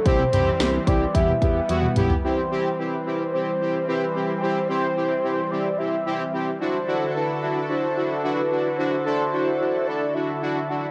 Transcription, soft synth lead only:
\new Staff \with { instrumentName = "Soft synth lead" } { \time 4/4 \key c \lydian \tempo 4 = 110 c''4. d''8 e''4. r8 | c''4 b'4 c''4 b'4 | c''8 c''4. d''8 e''4 r8 | c''4 b'4 c''4 b'4 |
c''8 c''4. d''8 e''4 r8 | }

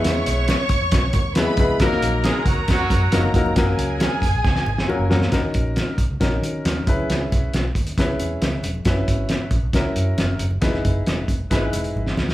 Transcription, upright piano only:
\new Staff \with { instrumentName = "Upright piano" } { \time 4/4 \key dis \phrygian \tempo 4 = 136 <gis b e' gis' b'>4 r2 <gis b e' gis' b'>8 <gis b e' gis' b'>8 | <fis ais dis' fis' ais'>4. r4. <fis ais dis' fis' ais'>8 <fis ais dis' fis' ais'>8 | <fis ais cis' fis' ais'>4. r4. <fis ais cis' fis' ais'>8 <fis ais cis' fis' ais'>8 | <cis' dis' fis' ais'>4. r8 <cis' dis' fis' ais'>4. <cis' e' gis' b'>8~ |
<cis' e' gis' b'>4 r4 <cis' e' gis' b'>4. r8 | <cis' e' fis' b'>4. r8 <cis' e' fis' ais'>4. r8 | <dis' e' gis' b'>4. r8 <dis' e' gis' b'>4. r8 | }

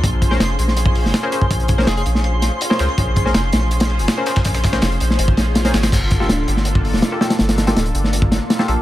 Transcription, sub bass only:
\new Staff \with { instrumentName = "Sub bass" } { \clef bass \time 4/4 \key bes \major \tempo 4 = 163 bes,,4 f,,8 bes,,4~ bes,,16 f,,16 r4 | bes,,4 f,,8 bes,,4~ bes,,16 r8. des,16 r16 | bes,,4 f,,8 bes,,4~ bes,,16 f,,16 r4 | bes,,4 f,,8 bes,,8 aes,,8 bes,,4 aes,,8 |
g,,4 d,,8 g,,4~ g,,16 d,,16 r4 | g,,4 d,,8 g,,4~ g,,16 r8. bes,,16 r16 | }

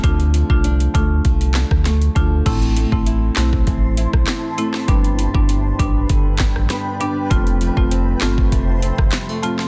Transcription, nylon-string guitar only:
\new Staff \with { instrumentName = "Nylon-string guitar" } { \time 4/4 \key a \minor \tempo 4 = 99 d8 f8 d'8 a8 f8 d'8 a8 f8 | a,8 a8 e'8 c'8 e8 e'8 c'8 a8 | g,8 g8 d'8 b8 d8 d'8 b8 g8 | f,8 f8 c'8 a8 c8 c'8 g16 a16 f8 | }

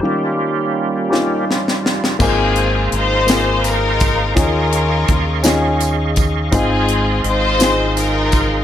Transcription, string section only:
\new Staff \with { instrumentName = "String section" } { \time 6/8 \key aes \major \tempo 4. = 55 r2. | <c' f' aes'>4 <ees' f' c''>4 <ees' f' bes'>4 | <des' f' bes'>2 r4 | <c' f' aes'>4 <ees' f' c''>4 <ees' f' bes'>4 | }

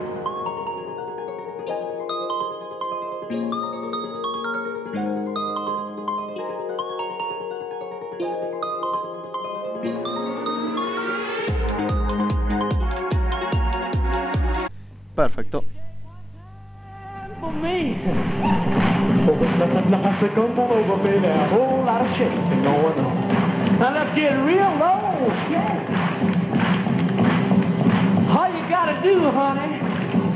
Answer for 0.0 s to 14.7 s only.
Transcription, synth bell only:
\new Staff \with { instrumentName = "Synth bell" } { \time 4/4 \key bes \minor \tempo 4 = 147 r8 des'''8 bes''8 bes''4. r4 | r4 ees'''8 c'''16 c'''16 r8. c'''8 r8. | r8 ees'''8 r8 ees'''8. des'''16 des'''16 f'''16 f'''16 r8. | r4 ees'''8 c'''16 c'''16 r8. c'''8 r8. |
r8 des'''8 bes''8 bes''4. r4 | r4 ees'''8 c'''16 c'''16 r8. c'''8 r8. | r8 ees'''8 r8 ees'''8. des'''16 des'''16 f'''16 f'''16 r8. | r4 ees'''8 c'''16 c'''16 r8. c'''8 r8. |
r8 des'''8 bes''8 bes''4. r4 | }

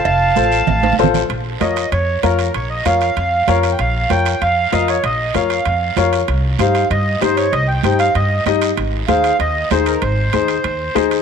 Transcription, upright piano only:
\new Staff \with { instrumentName = "Upright piano" } { \time 4/4 \key bes \dorian \tempo 4 = 193 r4 <f' a' c''>8 r4. <f' a' c''>8 r8 | r4 <f' bes' des''>8 r4. <f' bes' des''>8 r8 | r4 <f' bes' des''>8 r4. <f' bes' des''>8 r8 | r4 <f' bes' des''>8 r4. <f' bes' ees''>8 r8 |
r4 <f' bes' des''>8 r4. <f' bes' des''>8 r8 | r4 <ees' g' c''>8 r4. <ees' g' c''>8 r8 | r4 <ees' g' c''>8 r4. <ees' g' ees''>8 r8 | r4 <ees' aes' c''>8 r4. <ees' aes' c''>8 r8 |
r4 <ees' aes' c''>8 r4. <ees' aes' c''>8 r8 | }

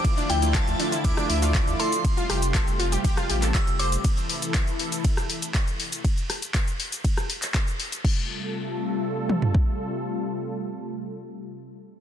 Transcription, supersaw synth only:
\new Staff \with { instrumentName = "Supersaw synth" } { \time 4/4 \key f \major \tempo 4 = 120 <a e' f' d''>16 <a e' f' d''>16 r16 <a e' f' d''>8 <a e' f' e''>16 <a e' f' e''>16 r16 <a e' f' e''>16 <a e' f' e''>8 <a e' f' d''>16 r16 <a e' f' d''>16 <a e' f' d''>16 r16 | r1 | r1 | r1 |
r1 | r1 | }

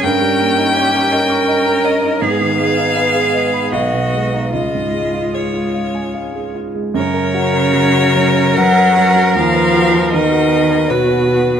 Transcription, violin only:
\new Staff \with { instrumentName = "Violin" } { \time 3/4 \key fis \major \tempo 4 = 78 g''2~ g''8 dis''8 | eis''2 dis''4 | dis''4 cis''4. r8 | cis''2 fis''4 |
eis''4 dis''4 b'4 | }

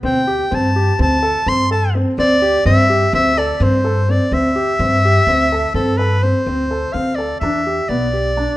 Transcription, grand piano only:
\new Staff \with { instrumentName = "Grand piano" } { \time 9/8 \key c \major \tempo 4. = 84 c'8 g'8 c'8 g'8 c'8 a'8 c'8 a'8 c'8 | c'8 g'8 c'8 g'8 c'8 a'8 c'8 a'8 c'8 | c'8 g'8 c'8 g'8 c'8 a'8 c'8 a'8 c'8 | c'8 a'8 c'8 a'8 d'8 g'8 b8 g'8 d'8 | }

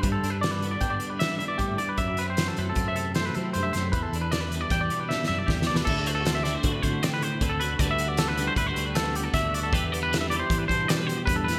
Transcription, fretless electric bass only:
\new Staff \with { instrumentName = "Fretless electric bass" } { \clef bass \time 5/4 \key e \minor \tempo 4 = 155 g,8 g,4. g,8 r4. g,8 r8 | fis,4. fis,8 fis,4. fis8 fis,8 fis,8 | e,8 e,4. e,8 r4 fis,8 e,8 d,8 | d,2 d8 d4. d,4 |
d,2 d,8 d,4. d,4 | e,2 e8 e4. e,4 | }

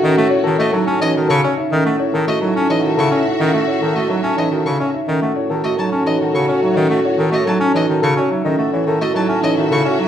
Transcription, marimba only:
\new Staff \with { instrumentName = "Marimba" } { \time 3/4 \key a \lydian \tempo 4 = 107 cis'16 a'16 e'16 a'16 r16 dis'16 r16 dis'16 fis'16 cis''16 r16 dis'16 | cis'16 a'16 e'16 a'16 fis'16 dis'16 cis'16 dis'16 fis'16 cis''16 r16 dis'16 | cis'16 a'16 e'16 a'16 fis'16 dis'16 cis'16 dis'16 fis'16 cis''16 r16 dis'16 | cis'16 a'16 e'16 a'16 fis'16 dis'16 cis'16 dis'16 r16 cis''16 fis'16 dis'16 |
cis'16 a'16 e'16 a'16 fis'16 dis'16 cis'16 dis'16 fis'16 cis''16 fis'16 dis'16 | cis'16 a'16 e'16 a'16 fis'16 dis'16 r16 dis'16 fis'16 cis''16 fis'16 dis'16 | }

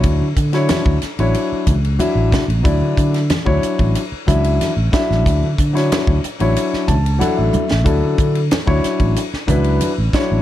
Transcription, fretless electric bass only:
\new Staff \with { instrumentName = "Fretless electric bass" } { \clef bass \time 4/4 \key d \major \tempo 4 = 92 d,16 d16 d8 r16 d,16 r16 a,,16 r8 cis,8 r16 a,,16 r16 a,,16 | d,16 d16 d8 r16 d,16 r16 a,,16 r8 cis,8 r16 a,,16 r16 a,,16 | d,16 d16 d8 r16 d,16 r16 a,,16 r8 cis,8 r16 a,,16 r16 a,,16 | d,16 d16 d8 r16 d,16 r16 a,,16 r8 cis,8 r16 a,,16 r16 a,,16 | }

